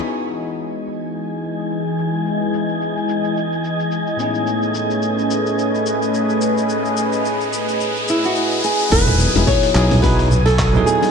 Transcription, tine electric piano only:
X:1
M:4/4
L:1/16
Q:"Swing 16ths" 1/4=108
K:E
V:1 name="Tine electric piano"
[B,DEFG]16- | [B,DEFG]12- [B,DEFG]2 [A,,B,CDEG]2- | [A,,B,CDEG]16- | [A,,B,CDEG]12- [A,,B,CDEG]2 z2 |
[F,B,DEG]3 [F,B,DEG]3 [F,B,DEG]2 [F,B,DEG]2 z3 [F,B,DEG]3 |]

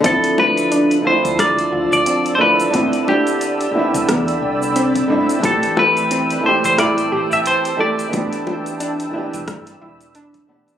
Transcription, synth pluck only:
X:1
M:4/4
L:1/16
Q:"Swing 16ths" 1/4=89
K:Ddor
V:1 name="Synth pluck"
C2 z2 D2 E2 z2 F2 C2 z2 | C z D z3 E2 B, z3 C z D z | z2 A2 C z3 E z G z3 A2 | B, z3 D z E z3 E2 D2 B,2 |]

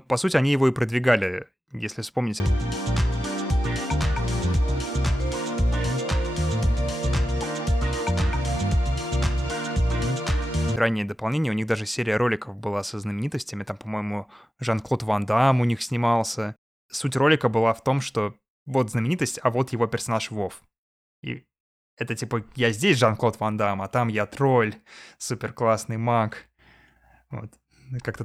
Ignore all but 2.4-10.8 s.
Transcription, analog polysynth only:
X:1
M:4/4
L:1/8
Q:"Swing 16ths" 1/4=115
K:Cdor
V:1 name="Analog polysynth"
[G,CDF]3 [G,CDF]4- [G,CDF] | [B,DEF]3 [E,B,Fd]4- [E,B,Fd] | [E,B,Fd]3 [E,B,Fd]4- [E,B,Fd] | [E,B,Fd]3 [E,B,Fd]4- [E,B,Fd] |]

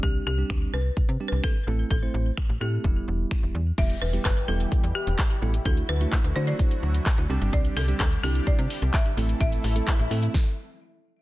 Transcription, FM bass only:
X:1
M:4/4
L:1/16
Q:1/4=128
K:Em
V:1 name="FM bass" clef=bass
C,,2 C,,2 D,,2 C,,2 C, C, z C,, z2 A,,,2 | A,,,2 A,,,2 z A,,, A,,2 E,,,2 E,,,2 z E,,, E,,2 | E,,,2 E,,,2 G,,,2 E,,,2 E,, E,, z E,,, z2 A,,,2 | D,,2 D,,2 z D,, D,2 z2 D,,2 z D,, C,, G,,, |
C,,2 C,,2 D,,2 C,,2 C, C, z C,, z2 A,,,2 | A,,,2 A,,,2 z A,,, A,,2 z8 |]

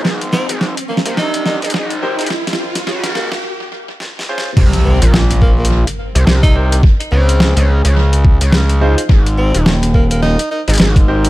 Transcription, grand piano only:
X:1
M:4/4
L:1/8
Q:"Swing 16ths" 1/4=106
K:Cphr
V:1 name="Grand piano"
z6 z [EGBc] | z6 z [DFAc] | z6 z [EGBc] | z6 z [EFAc] |
z6 z [EGBc] |]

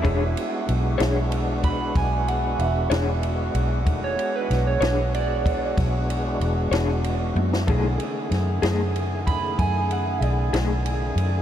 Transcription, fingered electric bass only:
X:1
M:12/8
L:1/8
Q:3/8=63
K:Emix
V:1 name="Fingered electric bass" clef=bass
E,,, z B,,, B,,,3 B,,,2 E,,, E,,,2 B,,, | E,,, z B,,, B,,,3 B,,,2 E,,, E,,,2 F,, | B,,, z F,, F,,3 F,,2 B,,, B,,,2 F,, |]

